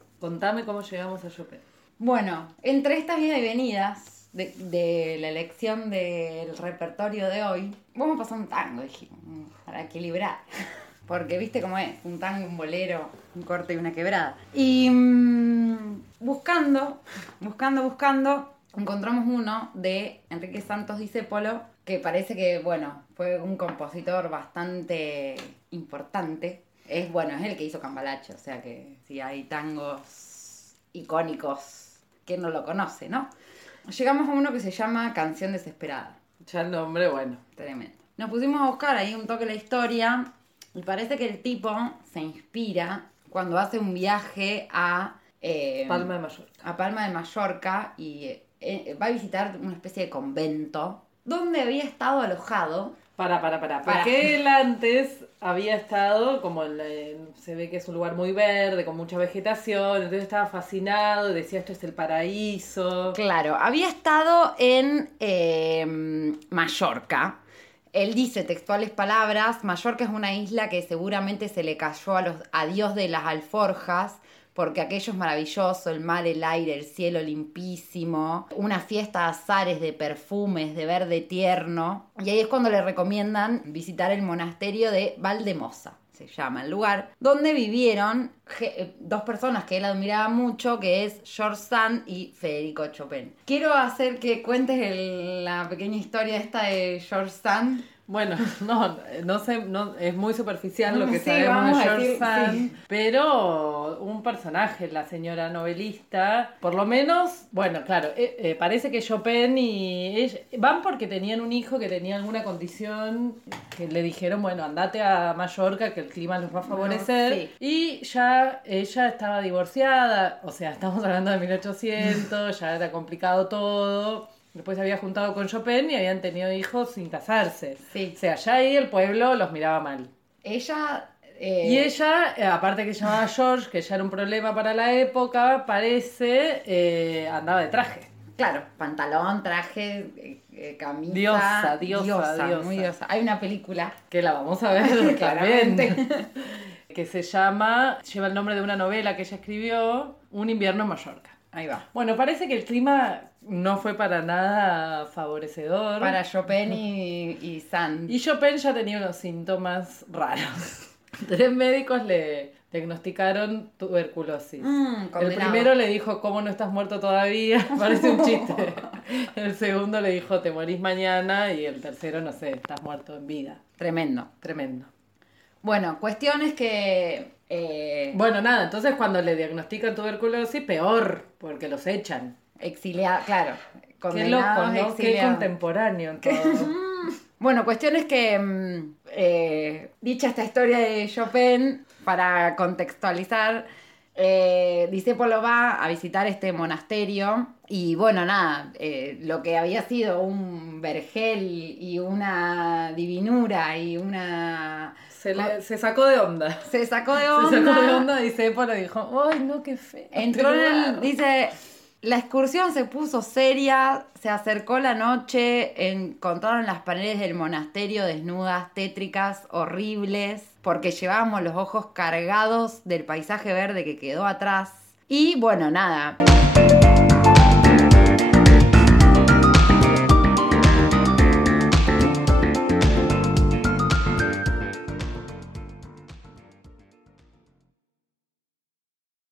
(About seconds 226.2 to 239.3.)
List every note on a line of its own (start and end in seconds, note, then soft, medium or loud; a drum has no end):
226.20 226.38 F3 loud
226.20 226.38 D4 loud
226.20 226.38 A#4 loud
226.20 226.58 F5 loud
226.28 kick loud
226.28 snare loud
226.28 clap loud
226.28 closed hi-hat loud
226.28 muted conga soft
226.42 muted clean electric guitar stroke soft
226.42 high conga medium
226.55 226.77 F1 medium
226.55 226.73 A#3 medium
226.55 226.70 F4 loud
226.55 226.68 A4 medium
226.55 226.69 D5 medium
226.55 closed hi-hat medium
226.69 226.82 D5 medium
226.69 muted clean electric guitar stroke soft
226.69 closed hi-hat medium
226.82 227.04 G1 loud
226.82 227.25 A#3 medium
226.82 227.08 A#3 medium
226.82 227.25 D4 medium
226.82 227.25 F4 medium
226.82 227.08 F4 medium
226.82 227.25 A4 medium
226.82 227.09 A4 loud
226.82 227.26 F5 loud
226.82 kick loud
226.82 closed hi-hat loud
226.82 muted conga soft
226.82 low conga medium
226.96 closed hi-hat soft
227.09 227.31 G1 loud
227.09 muted clean electric guitar stroke soft
227.09 closed hi-hat medium
227.09 high conga medium
227.24 227.35 F3 medium
227.24 227.36 A#3 soft
227.24 227.35 D4 medium
227.24 227.37 F4 medium
227.24 227.37 A4 medium
227.24 227.35 A4 loud
227.24 227.38 A5 medium
227.24 closed hi-hat medium
227.36 227.59 G1 loud
227.36 228.43 G5 loud
227.36 kick loud
227.36 snare loud
227.36 clap loud
227.36 closed hi-hat loud
227.51 227.59 A#3 medium
227.51 227.59 D4 medium
227.51 227.59 F4 medium
227.51 227.59 A4 medium
227.51 muted clean electric guitar stroke medium
227.51 closed hi-hat soft
227.63 227.86 D2 medium
227.63 227.77 F3 loud
227.63 228.32 A#3 medium
227.63 227.79 A#3 medium
227.63 228.32 D4 medium
227.63 227.77 D4 loud
227.63 228.32 F4 medium
227.63 227.78 F4 medium
227.63 228.32 A4 loud
227.63 227.78 A4 medium
227.63 227.77 A#4 loud
227.63 closed hi-hat medium
227.63 high conga medium
227.63 low conga medium
227.78 227.90 A#3 medium
227.78 227.91 F4 medium
227.78 227.91 A#4 medium
227.78 closed hi-hat medium
227.91 228.13 G2 loud
227.91 228.04 F3 medium
227.91 228.04 D4 medium
227.91 228.04 A#4 medium
227.91 muted clean electric guitar stroke medium
227.91 kick loud
227.91 closed hi-hat loud
227.91 muted conga soft
227.91 low conga medium
228.06 228.17 A#3 medium
228.06 228.18 F4 medium
228.06 228.18 A4 medium
228.06 closed hi-hat soft
228.06 muted conga soft
228.18 228.36 A#3 loud
228.18 228.33 F4 medium
228.18 228.32 A4 medium
228.18 closed hi-hat medium
228.33 228.43 A#1 medium
228.33 228.56 F3 loud
228.33 228.56 D4 medium
228.33 228.56 A#4 loud
228.33 muted clean electric guitar stroke medium
228.33 closed hi-hat soft
228.46 228.58 D2 medium
228.46 muted clean electric guitar stroke soft
228.46 kick loud
228.46 snare medium
228.46 closed hi-hat loud
228.60 228.72 A#3 medium
228.60 228.73 F4 soft
228.60 228.73 A#4 medium
228.60 closed hi-hat soft
228.60 high tom medium
228.60 muted conga soft
228.60 high conga medium
228.73 228.85 A1 medium
228.73 228.91 A#3 loud
228.73 228.88 F4 medium
228.73 228.87 A4 loud
228.73 mid tom medium
228.73 open hi-hat medium
228.87 228.98 A#1 loud
228.87 muted clean electric guitar stroke medium
228.87 closed hi-hat medium
228.87 floor tom loud
229.00 229.23 C2 loud
229.00 229.18 A#3 medium
229.00 229.18 D4 medium
229.00 229.18 D#4 medium
229.00 229.18 G4 loud
229.00 muted clean electric guitar stroke soft
229.00 kick loud
229.00 closed hi-hat loud
229.15 229.27 D#4 medium
229.15 229.28 A#4 medium
229.15 229.29 D5 loud
229.15 closed hi-hat soft
229.15 muted conga soft
229.27 229.50 C2 loud
229.27 229.53 A#3 medium
229.27 229.53 D4 medium
229.27 229.42 D#4 medium
229.27 229.53 D#4 medium
229.27 229.53 G4 medium
229.27 229.43 A#4 medium
229.27 229.41 D5 medium
229.27 229.43 F6 loud
229.27 closed hi-hat medium
229.27 high conga medium
229.42 230.12 D#6 medium
229.42 muted clean electric guitar stroke soft
229.42 closed hi-hat soft
229.55 muted clean electric guitar stroke soft
229.55 kick loud
229.55 snare loud
229.55 clap medium
229.55 closed hi-hat medium
229.69 229.80 C2 loud
229.69 229.94 A#3 medium
229.69 229.94 D4 medium
229.69 229.95 D#4 medium
229.69 229.81 D#4 medium
229.69 229.95 G4 medium
229.69 229.82 A#4 medium
229.69 229.83 D5 medium
229.69 muted conga soft
229.81 230.04 C3 loud
229.81 229.95 G3 medium
229.81 229.96 D#4 medium
229.81 229.95 D#4 medium
229.81 229.95 A#4 loud
229.81 229.97 A#4 medium
229.81 229.95 D5 medium
229.81 closed hi-hat medium
229.81 high conga medium
229.81 low conga medium
229.96 muted clean electric guitar stroke soft
229.96 closed hi-hat medium
230.09 230.22 G3 loud
230.09 230.27 A#3 medium
230.09 230.27 D4 medium
230.09 230.27 D#4 medium
230.09 230.22 D#4 loud
230.09 230.27 G4 medium
230.09 230.22 A#4 loud
230.09 230.38 D6 loud
230.09 muted clean electric guitar stroke medium
230.09 kick loud
230.09 closed hi-hat loud
230.09 low conga medium
230.24 230.34 C2 loud
230.24 230.35 D#4 medium
230.24 230.36 A#4 medium
230.24 230.37 D5 medium
230.24 muted conga soft
230.36 230.62 A#3 medium
230.36 230.62 D4 medium
230.36 230.62 D#4 medium
230.36 230.51 D#4 medium
230.36 230.62 G4 medium
230.36 230.52 A#4 medium
230.36 230.50 D5 medium
230.36 230.94 C6 loud
230.36 closed hi-hat medium
230.51 230.62 D2 medium
230.51 230.89 G3 medium
230.51 230.90 D#4 medium
230.51 230.89 A#4 loud
230.51 muted clean electric guitar stroke soft
230.51 closed hi-hat soft
230.64 230.86 D#2 medium
230.64 kick loud
230.64 snare loud
230.64 clap loud
230.64 closed hi-hat loud
230.78 231.03 A#3 medium
230.78 231.03 D4 medium
230.78 231.04 D#4 medium
230.78 231.04 G4 medium
230.78 muted clean electric guitar stroke soft
230.78 muted conga soft
230.78 high conga medium
230.91 231.14 C2 medium
230.91 231.09 D#4 medium
230.91 231.06 A#4 medium
230.91 231.04 D5 loud
230.91 230.99 D#6 medium
230.91 closed hi-hat medium
231.05 232.66 D6 medium
231.05 muted clean electric guitar stroke soft
231.05 closed hi-hat medium
231.18 231.41 D2 loud
231.18 231.44 C4 loud
231.18 231.36 C4 medium
231.18 231.36 D4 medium
231.18 231.36 F4 medium
231.18 231.44 F4 loud
231.18 231.36 A4 medium
231.18 231.45 A4 loud
231.18 kick loud
231.18 closed hi-hat loud
231.33 closed hi-hat soft
231.45 231.68 D2 loud
231.45 231.71 C4 medium
231.45 231.71 D4 medium
231.45 231.71 F4 medium
231.45 231.71 A4 medium
231.45 muted clean electric guitar stroke soft
231.45 closed hi-hat medium
231.45 high conga medium
231.60 231.72 C4 medium
231.60 231.72 F4 medium
231.60 231.73 A4 medium
231.60 closed hi-hat soft
231.73 muted clean electric guitar stroke medium
231.73 kick loud
231.73 snare loud
231.73 clap medium
231.73 closed hi-hat loud
231.87 232.02 D2 loud
231.87 232.12 C4 medium
231.87 232.13 D4 medium
231.87 232.13 F4 medium
231.87 232.13 A4 loud
231.87 muted clean electric guitar stroke medium
231.87 muted conga soft
232.00 232.23 D3 loud
232.00 232.13 F3 medium
232.00 232.15 C4 medium
232.00 232.13 D4 medium
232.00 232.15 F4 medium
232.00 232.13 A4 medium
232.00 232.14 A4 loud
232.00 closed hi-hat medium
232.00 high conga medium
232.00 low conga medium
232.15 232.26 C4 soft
232.15 232.27 F4 medium
232.15 232.27 C5 medium
232.15 closed hi-hat medium
232.27 232.40 F3 loud
232.27 232.45 C4 medium
232.27 232.40 D4 loud
232.27 232.45 D4 medium
232.27 232.45 F4 medium
232.27 232.40 A4 loud
232.27 232.46 A4 loud
232.27 muted clean electric guitar stroke soft
232.27 kick loud
232.27 closed hi-hat loud
232.27 muted conga soft
232.27 low conga medium
232.42 232.53 D2 loud
232.42 232.54 C4 medium
232.42 232.55 F4 medium
232.42 232.55 A4 medium
232.42 muted conga soft
232.55 232.80 C4 loud
232.55 232.73 C4 medium
232.55 232.80 D4 medium
232.55 232.81 F4 medium
232.55 232.70 F4 medium
232.55 232.81 A4 loud
232.55 232.68 A4 medium
232.55 closed hi-hat medium
232.69 232.82 F2 medium
232.69 233.08 F3 medium
232.69 233.07 D4 medium
232.69 233.08 A4 loud
232.69 muted clean electric guitar stroke medium
232.69 closed hi-hat soft
232.82 233.05 D2 medium
232.82 muted clean electric guitar stroke soft
232.82 kick loud
232.82 snare loud
232.82 clap loud
232.82 closed hi-hat loud
232.96 233.09 C4 medium
232.96 233.08 D4 medium
232.96 233.08 F4 medium
232.96 233.09 F4 soft
232.96 233.09 A4 loud
232.96 233.09 C5 medium
232.96 muted conga soft
232.96 high conga medium
233.09 233.54 G1 medium
233.09 233.54 A#3 medium
233.09 233.27 A#3 medium
233.09 233.54 D4 medium
233.09 233.54 F4 medium
233.09 233.25 F4 loud
233.09 233.54 A4 loud
233.09 233.23 A4 loud
233.09 closed hi-hat medium
233.24 muted clean electric guitar stroke soft
233.24 closed hi-hat medium
233.37 muted clean electric guitar stroke soft
233.37 kick loud
233.37 closed hi-hat loud
233.51 233.63 A#3 medium
233.51 233.64 F4 medium
233.51 233.65 A4 medium
233.51 closed hi-hat soft
233.51 muted conga soft
233.64 233.86 G1 loud
233.64 233.89 A#3 medium
233.64 233.79 A#3 medium
233.64 233.89 D4 medium
233.64 233.89 F4 medium
233.64 233.79 F4 medium
233.64 233.90 A4 medium
233.64 233.78 A4 medium
233.64 233.80 F6 medium
233.64 closed hi-hat medium
233.64 high conga medium
233.79 233.85 D#6 medium
233.79 muted clean electric guitar stroke soft
233.79 closed hi-hat soft
233.90 234.20 F6 medium
233.90 muted clean electric guitar stroke soft
233.90 kick loud
233.90 snare loud
233.90 clap medium
233.90 closed hi-hat loud
233.90 muted conga soft
234.05 234.16 G1 loud
234.05 234.31 A#3 medium
234.05 234.17 A#3 medium
234.05 234.31 D4 medium
234.05 234.31 F4 medium
234.05 234.18 F4 medium
234.05 234.19 A4 medium
234.05 234.31 A4 medium
234.18 234.41 G2 loud
234.18 234.31 F3 medium
234.18 234.33 A#3 medium
234.18 234.31 D4 medium
234.18 234.33 F4 medium
234.18 234.31 A4 medium
234.18 234.32 A4 medium
234.18 237.15 G6 loud
234.18 closed hi-hat medium
234.18 high conga medium
234.18 low conga medium
234.33 muted clean electric guitar stroke soft
234.33 closed hi-hat medium
234.46 234.59 F3 loud
234.46 234.63 A#3 medium
234.46 234.64 D4 medium
234.46 234.59 D4 medium
234.46 234.64 F4 medium
234.46 234.64 A4 medium
234.46 234.59 A#4 loud
234.46 muted clean electric guitar stroke medium
234.46 kick loud
234.46 closed hi-hat loud
234.46 low conga medium
234.60 234.71 G2 medium
234.60 234.72 A#3 medium
234.60 234.73 F4 medium
234.60 234.74 A4 medium
234.60 muted conga soft
234.73 234.88 A#3 medium
234.73 234.99 A#3 medium
234.73 234.99 D4 medium
234.73 234.99 F4 medium
234.73 234.88 F4 medium
234.73 234.99 A4 medium
234.73 234.86 A4 medium
234.73 closed hi-hat medium
234.88 234.98 G1 medium
234.88 235.26 F3 medium
234.88 235.26 D4 medium
234.88 235.26 A#4 loud
234.88 muted clean electric guitar stroke soft
234.88 closed hi-hat soft
235.00 235.23 A#1 medium
235.00 kick loud
235.00 snare loud
235.00 clap loud
235.00 closed hi-hat loud
235.15 235.40 A#3 medium
235.15 235.40 D4 medium
235.15 235.40 F4 medium
235.15 235.40 A4 medium
235.15 muted clean electric guitar stroke soft
235.15 muted conga soft
235.15 high conga medium
235.28 235.50 F1 loud
235.28 235.46 A#3 medium
235.28 235.42 F4 medium
235.28 235.41 A4 loud
235.28 closed hi-hat medium
235.42 muted clean electric guitar stroke soft
235.42 closed hi-hat medium
235.54 235.77 G1 loud
235.54 235.80 A#3 medium
235.54 235.72 A#3 medium
235.54 235.73 D4 medium
235.54 235.73 F4 medium
235.54 235.81 F4 medium
235.54 235.73 A4 loud
235.54 235.81 A4 loud
235.54 kick loud
235.54 closed hi-hat loud
235.54 muted conga soft
235.69 closed hi-hat soft
235.83 236.05 G1 loud
235.83 236.08 A#3 medium
235.83 236.08 D4 medium
235.83 236.08 F4 medium
235.83 236.08 A4 medium
235.83 muted clean electric guitar stroke soft
235.83 closed hi-hat medium
235.83 high conga medium
235.96 236.08 A#3 soft
235.96 236.09 F4 medium
235.96 236.09 A4 medium
235.96 closed hi-hat soft
235.96 high conga soft
236.09 kick loud
236.09 snare loud
236.09 clap medium
236.09 closed hi-hat medium
236.24 236.35 G1 loud
236.24 236.49 A#3 medium
236.24 236.49 D4 medium
236.24 236.49 F4 medium
236.24 236.49 A4 loud
236.24 muted clean electric guitar stroke soft
236.24 closed hi-hat soft
236.36 236.59 G2 loud
236.36 236.49 F3 medium
236.36 236.52 A#3 medium
236.36 236.49 D4 medium
236.36 236.51 F4 medium
236.36 236.51 A4 medium
236.36 236.49 A#4 medium
236.36 closed hi-hat medium
236.36 high conga medium
236.36 low conga medium
236.51 236.63 A#3 soft
236.51 236.64 F4 medium
236.51 236.64 A#4 medium
236.51 closed hi-hat medium
236.64 236.77 F3 medium
236.64 236.82 A#3 medium
236.64 236.82 D4 medium
236.64 236.77 D4 medium
236.64 236.82 F4 medium
236.64 236.82 A4 medium
236.64 236.77 A#4 loud
236.64 kick loud
236.64 closed hi-hat loud
236.64 low conga medium
236.78 236.89 G2 loud
236.78 236.90 A#3 medium
236.78 236.91 F4 medium
236.78 236.91 A4 medium
236.78 closed hi-hat soft
236.91 237.09 A#3 medium
236.91 237.17 A#3 medium
236.91 237.17 D4 medium
236.91 237.17 F4 medium
236.91 237.06 F4 medium
236.91 237.17 A4 loud
236.91 237.05 A4 medium
236.91 closed hi-hat medium
237.06 237.16 G1 medium
237.06 237.44 F3 loud
237.06 237.44 D4 loud
237.06 237.44 A#4 loud
237.06 muted clean electric guitar stroke soft
237.06 closed hi-hat soft
237.19 237.41 A#1 medium
237.19 kick loud
237.19 snare loud
237.19 clap loud
237.19 closed hi-hat loud
237.19 muted conga soft
237.33 237.58 A#3 medium
237.33 237.45 A#3 medium
237.33 237.58 D4 medium
237.33 237.58 F4 medium
237.33 237.46 F4 medium
237.33 237.59 A4 medium
237.33 237.47 A#4 medium
237.33 closed hi-hat soft
237.33 muted conga soft
237.33 high conga medium
237.46 237.68 F1 medium
237.46 closed hi-hat medium
237.60 muted clean electric guitar stroke soft
237.60 closed hi-hat medium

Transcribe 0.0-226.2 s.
Contame cómo llegamos a Chopin. Bueno, entre estas idas y venidas de, de la elección del repertorio de hoy, vamos a pasar un tango, dijimos, para equilibrar. Porque viste cómo es, un tango, un bolero, un corte y una quebrada. Y mm, buscando, buscando, buscando, encontramos uno de Enrique Santos Discépolo, que parece que, bueno, fue un compositor bastante importante. Es, bueno, es el que hizo Cambalache, o sea que si hay tangos icónicos, ¿quién no lo conoce, no? Llegamos a uno que se llama Canción Desesperada. Ya el nombre, bueno. Tremendo. Nos pusimos a buscar ahí un toque la historia y parece que el tipo se inspira cuando hace un viaje a eh, Palma de Mallorca. a Palma de Mallorca y eh, va a visitar una especie de convento donde había estado alojado. Para, para, para. Para. Porque él antes había estado, como en la- en- se ve que es un lugar muy verde, con mucha vegetación, entonces estaba fascinado, decía esto es el paraíso. Claro, había estado en eh, Mallorca. Él dice textuales palabras, Mallorca es una isla que seguramente se le cayó a los a Dios de las alforjas, porque aquello es maravilloso, el mar, el aire, el cielo limpísimo, una fiesta de azares de perfumes, de verde tierno. Y ahí es cuando le recomiendan visitar el monasterio de Valdemosa se llama el lugar, donde vivieron eh, dos personas que él admiraba mucho, que es George Sand y Federico Chopin. Quiero hacer que cuentes la pequeña historia esta de George Sand. Bueno, no, no sé, no, es muy superficial lo que Sí, sabemos de George decir, Sand, sí. pero un personaje, la señora novelista, por lo menos, bueno, claro, eh, eh, parece que Chopin y ella van porque tenían un hijo que tenía alguna condición que le dijeron, bueno, andate a Mallorca que el clima los va a favorecer sí. y ya ella estaba divorciada, o sea, estamos hablando de 1800, ya era complicado todo. Después se había juntado con Chopin y habían tenido hijos sin casarse. Sí. O sea, ya ahí el pueblo los miraba mal. Ella... eh, Y ella, eh, aparte que se llamaba George, que ya era un problema para la época, parece, eh, andaba de traje. Claro, pantalón, traje, eh, camisa. Diosa, diosa, diosa. Muy diosa. Hay una película. Que la vamos a ver claramente. que se llama, lleva el nombre de una novela que ella escribió, Un invierno en Mallorca. Ahí va. Bueno, parece que el clima no fue para nada favorecedor. Para Chopin y, y Sand. Y Chopin ya tenía unos síntomas raros. Tres médicos le diagnosticaron tuberculosis. Mm, el primero le dijo, ¿cómo no estás muerto todavía? Parece un chiste. El segundo le dijo, te morís mañana. Y el tercero, no sé, estás muerto en vida. Tremendo. Tremendo. Bueno, cuestiones que... eh, Bueno, nada, entonces cuando le diagnostican tuberculosis, peor, porque los echan. Exiliada, claro. Qué loco, ¿no? Qué exiliados. contemporáneo todo. Bueno, cuestiones que, mm, eh, dicha esta historia de Chopin, para contextualizar, eh, Discépolo va a visitar este monasterio y bueno, nada, eh, lo que había sido un vergel y una divinura y una... Se, le- se sacó de onda. Se sacó de onda. Se sacó de onda y Sephora dijo, ¡ay, no, qué feo! Entró en el, lugar". dice, la excursión se puso seria, se acercó la noche, encontraron las paredes del monasterio desnudas, tétricas, horribles, porque llevábamos los ojos cargados del paisaje verde que quedó atrás. Y bueno, nada.